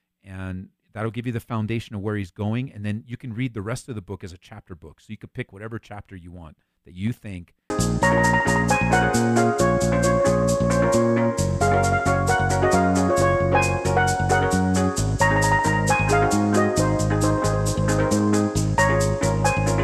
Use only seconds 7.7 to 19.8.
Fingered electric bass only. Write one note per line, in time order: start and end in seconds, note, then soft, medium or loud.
7.78 7.96 A#1 loud
8.02 8.36 A#1 medium
8.47 8.72 A#1 medium
8.81 9.06 A#1 medium
9.14 9.48 A#2 loud
9.60 9.76 A#1 loud
9.82 10.16 A#1 medium
10.26 10.52 A#1 medium
10.60 10.86 A#1 medium
10.94 11.28 A#2 loud
11.38 11.56 F#1 loud
11.60 11.95 F#1 medium
12.06 12.31 F#1 medium
12.39 12.65 F#1 medium
12.73 13.07 F#2 loud
13.17 13.35 F#1 loud
13.40 13.74 F#1 medium
13.85 14.11 F#1 medium
14.20 14.45 F#1 medium
14.53 14.87 F#2 loud
14.98 15.15 G#1 loud
15.20 15.54 G#1 medium
15.65 15.91 G#1 medium
15.99 16.24 G#1 medium
16.32 16.66 G#2 loud
16.77 16.94 G#1 loud
16.99 17.33 G#1 medium
17.44 17.70 G#1 medium
17.77 18.03 G#1 medium
18.11 18.45 G#2 loud
18.55 18.73 G#1 loud
18.78 19.12 G#1 medium
19.23 19.49 G#1 medium
19.57 19.82 G#1 loud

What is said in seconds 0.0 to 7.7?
And that'll give you the foundation of where he's going. And then you can read the rest of the book as a chapter book. So you could pick whatever chapter you want that you think